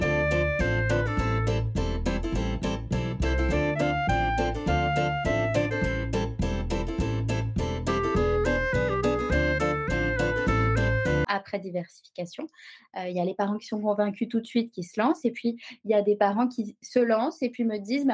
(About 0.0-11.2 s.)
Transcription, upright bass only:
0, 0, Header, 1, 2, 480
1, 0, Start_track
1, 0, Key_signature, 0, "minor"
1, 0, Tempo, 290557
1, 20, Time_signature, 4, 2, 24, 8
1, 18580, End_track
2, 0, Start_track
2, 0, Title_t, "Upright bass"
2, 0, Program_c, 0, 32
2, 10, Note_on_c, 0, 38, 75
2, 782, Note_off_c, 0, 38, 0
2, 972, Note_on_c, 0, 33, 71
2, 1743, Note_off_c, 0, 33, 0
2, 1932, Note_on_c, 0, 33, 85
2, 2703, Note_off_c, 0, 33, 0
2, 2891, Note_on_c, 0, 28, 68
2, 3662, Note_off_c, 0, 28, 0
2, 3834, Note_on_c, 0, 33, 84
2, 4228, Note_off_c, 0, 33, 0
2, 4320, Note_on_c, 0, 33, 66
2, 4736, Note_off_c, 0, 33, 0
2, 4800, Note_on_c, 0, 35, 69
2, 5217, Note_off_c, 0, 35, 0
2, 5281, Note_on_c, 0, 36, 67
2, 5697, Note_off_c, 0, 36, 0
2, 5759, Note_on_c, 0, 38, 80
2, 6535, Note_off_c, 0, 38, 0
2, 6725, Note_on_c, 0, 33, 69
2, 7499, Note_off_c, 0, 33, 0
2, 7700, Note_on_c, 0, 38, 81
2, 8468, Note_off_c, 0, 38, 0
2, 8661, Note_on_c, 0, 33, 74
2, 9428, Note_off_c, 0, 33, 0
2, 9606, Note_on_c, 0, 33, 81
2, 10379, Note_off_c, 0, 33, 0
2, 10557, Note_on_c, 0, 28, 78
2, 11334, Note_off_c, 0, 28, 0
2, 11535, Note_on_c, 0, 33, 82
2, 12304, Note_off_c, 0, 33, 0
2, 12489, Note_on_c, 0, 28, 72
2, 13261, Note_off_c, 0, 28, 0
2, 13455, Note_on_c, 0, 28, 77
2, 14225, Note_off_c, 0, 28, 0
2, 14416, Note_on_c, 0, 35, 72
2, 15185, Note_off_c, 0, 35, 0
2, 15355, Note_on_c, 0, 38, 84
2, 16132, Note_off_c, 0, 38, 0
2, 16314, Note_on_c, 0, 33, 77
2, 17091, Note_off_c, 0, 33, 0
2, 17287, Note_on_c, 0, 33, 85
2, 18059, Note_off_c, 0, 33, 0
2, 18258, Note_on_c, 0, 38, 75
2, 18580, Note_off_c, 0, 38, 0
2, 18580, End_track
0, 0, End_of_file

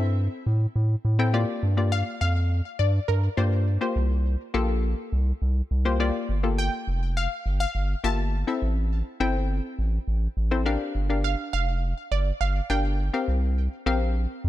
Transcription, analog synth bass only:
0, 0, Header, 1, 2, 480
1, 0, Start_track
1, 0, Tempo, 582524
1, 1103, Time_signature, 4, 2, 24, 8
1, 11936, End_track
2, 0, Start_track
2, 0, Title_t, "Analog synth bass"
2, 0, Program_c, 0, 38
2, 0, Note_on_c, 0, 43, 97
2, 234, Note_off_c, 0, 43, 0
2, 383, Note_on_c, 0, 45, 106
2, 549, Note_off_c, 0, 45, 0
2, 623, Note_on_c, 0, 45, 99
2, 789, Note_off_c, 0, 45, 0
2, 863, Note_on_c, 0, 45, 101
2, 1195, Note_off_c, 0, 45, 0
2, 1343, Note_on_c, 0, 43, 92
2, 1675, Note_off_c, 0, 43, 0
2, 1823, Note_on_c, 0, 41, 98
2, 2155, Note_off_c, 0, 41, 0
2, 2302, Note_on_c, 0, 43, 107
2, 2469, Note_off_c, 0, 43, 0
2, 2543, Note_on_c, 0, 43, 104
2, 2709, Note_off_c, 0, 43, 0
2, 2782, Note_on_c, 0, 43, 96
2, 3115, Note_off_c, 0, 43, 0
2, 3262, Note_on_c, 0, 36, 97
2, 3595, Note_off_c, 0, 36, 0
2, 3744, Note_on_c, 0, 34, 94
2, 4076, Note_off_c, 0, 34, 0
2, 4223, Note_on_c, 0, 36, 110
2, 4389, Note_off_c, 0, 36, 0
2, 4464, Note_on_c, 0, 36, 99
2, 4630, Note_off_c, 0, 36, 0
2, 4705, Note_on_c, 0, 36, 99
2, 5036, Note_off_c, 0, 36, 0
2, 5184, Note_on_c, 0, 31, 97
2, 5516, Note_off_c, 0, 31, 0
2, 5665, Note_on_c, 0, 29, 92
2, 5996, Note_off_c, 0, 29, 0
2, 6145, Note_on_c, 0, 31, 108
2, 6310, Note_off_c, 0, 31, 0
2, 6385, Note_on_c, 0, 31, 104
2, 6550, Note_off_c, 0, 31, 0
2, 6624, Note_on_c, 0, 31, 96
2, 6956, Note_off_c, 0, 31, 0
2, 7104, Note_on_c, 0, 33, 98
2, 7436, Note_off_c, 0, 33, 0
2, 7583, Note_on_c, 0, 31, 100
2, 7915, Note_off_c, 0, 31, 0
2, 8064, Note_on_c, 0, 33, 102
2, 8230, Note_off_c, 0, 33, 0
2, 8303, Note_on_c, 0, 33, 100
2, 8469, Note_off_c, 0, 33, 0
2, 8544, Note_on_c, 0, 33, 98
2, 8876, Note_off_c, 0, 33, 0
2, 9023, Note_on_c, 0, 31, 94
2, 9355, Note_off_c, 0, 31, 0
2, 9505, Note_on_c, 0, 29, 98
2, 9836, Note_off_c, 0, 29, 0
2, 9983, Note_on_c, 0, 31, 111
2, 10149, Note_off_c, 0, 31, 0
2, 10223, Note_on_c, 0, 31, 103
2, 10389, Note_off_c, 0, 31, 0
2, 10463, Note_on_c, 0, 31, 98
2, 10795, Note_off_c, 0, 31, 0
2, 10943, Note_on_c, 0, 36, 92
2, 11275, Note_off_c, 0, 36, 0
2, 11423, Note_on_c, 0, 34, 98
2, 11755, Note_off_c, 0, 34, 0
2, 11902, Note_on_c, 0, 41, 104
2, 11936, Note_off_c, 0, 41, 0
2, 11936, End_track
0, 0, End_of_file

